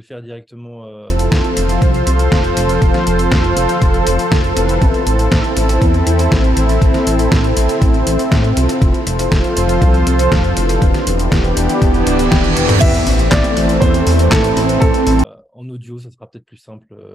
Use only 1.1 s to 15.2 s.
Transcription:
Already playing: F1 F3 C4 F4 A4 C5
1.19 closed hi-hat
1.32 F1, kick, snare, closed hi-hat
1.44 closed hi-hat
1.57 F1 C4 F4 A4 C5, closed hi-hat
1.69 closed hi-hat
1.82 C2, kick, closed hi-hat
1.94 closed hi-hat
2.07 C2 C4 F4 A4 C5, closed hi-hat
2.19 closed hi-hat
2.32 F1, kick, snare, closed hi-hat
2.44 closed hi-hat
2.57 F1 C4 F4 A4 C5, closed hi-hat
2.69 closed hi-hat
2.82 F1, kick, closed hi-hat
2.94 snare, closed hi-hat
3.07 F1 C4 F4 A4 C5, closed hi-hat
3.19 closed hi-hat
3.32 F1, kick, snare, closed hi-hat
3.44 closed hi-hat
3.57 F1 C4 F4 A4 C5, closed hi-hat
3.69 closed hi-hat
3.82 F1, kick, closed hi-hat
3.94 closed hi-hat
4.07 F1 C4 F4 A4 C5, closed hi-hat
4.19 closed hi-hat
4.32 F1, kick, snare, closed hi-hat
4.44 C4 F4 A4 C5, closed hi-hat
4.57 F1 C4 E4 A4 B4, closed hi-hat
4.69 closed hi-hat
4.82 A1 C4 E4, kick, closed hi-hat
4.94 closed hi-hat
5.07 A1 C4 E4 A4 C5, closed hi-hat
5.19 closed hi-hat
5.32 A1, kick, snare, closed hi-hat
5.44 closed hi-hat
5.57 A1 C4 E4 A4 C5, closed hi-hat
5.69 closed hi-hat
5.82 E2, kick, closed hi-hat
5.94 closed hi-hat
6.07 E2 C4 E4 A4 C5, closed hi-hat
6.19 closed hi-hat
6.32 A1, kick, snare, closed hi-hat
6.44 closed hi-hat
6.57 A1 C4 E4 A4 C5, closed hi-hat
6.69 closed hi-hat
6.82 A1, kick, closed hi-hat
6.94 snare, closed hi-hat
7.07 A1 C4 E4 A4 C5, closed hi-hat
7.19 closed hi-hat
7.32 A1, kick, snare, closed hi-hat
7.44 closed hi-hat
7.57 A1 C4 E4 A4 C5, closed hi-hat
7.69 closed hi-hat
7.82 A1, kick, closed hi-hat
7.94 closed hi-hat
8.07 A1 C4 E4 A4 C5, closed hi-hat
8.19 closed hi-hat
8.32 A2, kick, snare, closed hi-hat
8.44 closed hi-hat
8.57 C2 C4 F4 A4 C5, closed hi-hat
8.69 closed hi-hat
8.82 F1 F3 F4 A4 C5, kick, closed hi-hat
8.94 closed hi-hat
9.07 F1 C4 F4 A4 C5, closed hi-hat
9.19 closed hi-hat
9.32 F1, kick, snare, closed hi-hat
9.44 closed hi-hat
9.57 F1 C4 F4 A4 C5, closed hi-hat
9.69 closed hi-hat
9.82 C2, kick, closed hi-hat
9.94 closed hi-hat
10.07 C2 C4 F4 A4 C5, closed hi-hat
10.19 closed hi-hat
10.32 F1, kick, snare, closed hi-hat
10.44 closed hi-hat
10.57 F1 D4 E4 G4 B4, closed hi-hat
10.69 closed hi-hat
10.82 E1 E3 B3 D4 G4, kick, closed hi-hat
10.94 snare, closed hi-hat
11.07 E1 D4 E4 G4 B4, closed hi-hat
11.19 closed hi-hat
11.32 E1, kick, snare, closed hi-hat
11.44 closed hi-hat
11.57 E1 D4 E4 G4 B4, closed hi-hat
11.69 closed hi-hat
11.82 E1, kick, closed hi-hat, reverse cymbal
11.94 closed hi-hat
12.07 D1 D4 E4 G4 B4, closed hi-hat
12.19 closed hi-hat
12.30 E1 G4, kick, snare, closed hi-hat, high tom
12.44 D4 E4 G4 B4, closed hi-hat, high tom
12.57 E1 C4 E4 A4 B4, closed hi-hat
12.69 closed hi-hat, mid tom
12.80 A1 E3 A3 C4 E5, kick, closed hi-hat, crash, sub drop
12.94 closed hi-hat
13.07 A1 C4 E4 A4 C5, open hi-hat
13.19 closed hi-hat
13.30 A1 D5, kick, snare, clap, closed hi-hat
13.44 closed hi-hat
13.57 A1 C4 E4 A4 C5, open hi-hat
13.69 closed hi-hat
13.80 E2 C5, kick, closed hi-hat
13.94 closed hi-hat
14.07 E2 C4 E4 A4 C5, open hi-hat
14.19 closed hi-hat
14.30 A1 A4, kick, snare, clap, closed hi-hat
14.44 closed hi-hat
14.57 A1 C4 E4 A4 C5, open hi-hat
14.69 closed hi-hat
14.80 A1 G3 A4, kick, closed hi-hat
14.94 closed hi-hat
15.07 A1 C4 E4 A4 C5, open hi-hat
15.19 closed hi-hat

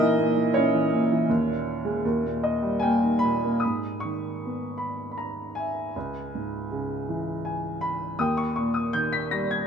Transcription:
Already playing: A#2 E3 D#4 E4 A#4 D#5 E5
0.02 E3
0.19 A#2
0.38 E3
0.54 A#2 C#4 E4 C#5
0.75 E3
0.93 A#2
1.12 E3
1.29 D#2
1.47 A#2
1.85 G#3
2.05 D#2
2.24 A#2
2.43 D#5
2.62 G3
2.79 A#3 G5 G#5
3.03 D#3
3.19 B5
3.24 A#2
3.44 A#3
3.60 B5 D#6
3.65 G#2
4.00 C#6
4.05 D#3
4.45 B3
4.78 B5
5.11 B5
5.18 A#5
5.55 E5 G#5
5.96 C#2
6.35 G#2
6.72 C#3
7.09 E3
7.45 G#5
7.81 B5
8.19 D#2 G5 D#6
8.37 C#6
8.56 A#2 C#6
8.74 D#6
8.93 D#3 G6
9.13 B6
9.31 G3 A#6
9.51 G#6

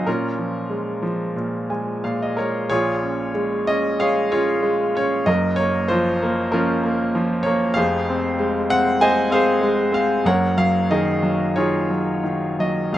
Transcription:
0.06 A#2 C#4 F4 A#4
0.38 F3
0.70 G#3
1.02 F3
1.36 A#2
1.70 G#3 G#5
2.04 A#2 F5
2.22 D#5
2.37 G#3 A#4 C#5
2.70 A#1 A#2 F4 G#4 C#5
3.03 C#4
3.34 G#3
3.67 C#4 D#5
4.00 G#3 G#4 C#5 F5
4.31 C#4 F4 G#4 C#5
4.62 G#3
4.95 C#4 C#5
5.26 F#1 F#2 A#4 D#5
5.56 A#3 C#5
5.88 F3 F4 C5
6.22 A#3
6.52 F3 C#4 F4 A#4
6.83 A#3
7.15 F3
7.43 A#3 C#5
7.74 F1 F2 G#4 C5 F5
8.10 C4
8.39 G#3
8.70 C4 F#5
9.00 G#3 C5 D#5 G#5
9.30 C4 G#4 C5 F5
9.61 G#3
9.92 C4 F5
10.25 F#1 F#2 A#4 C#5 F#5
10.57 F#3 F5
10.90 D#3 G#4 A#4 D#5
11.23 F#3
11.56 D#3 F4 G#4 C#5
11.90 F#3
12.23 D#3
12.59 F#3 D#5
12.92 C#2 F5

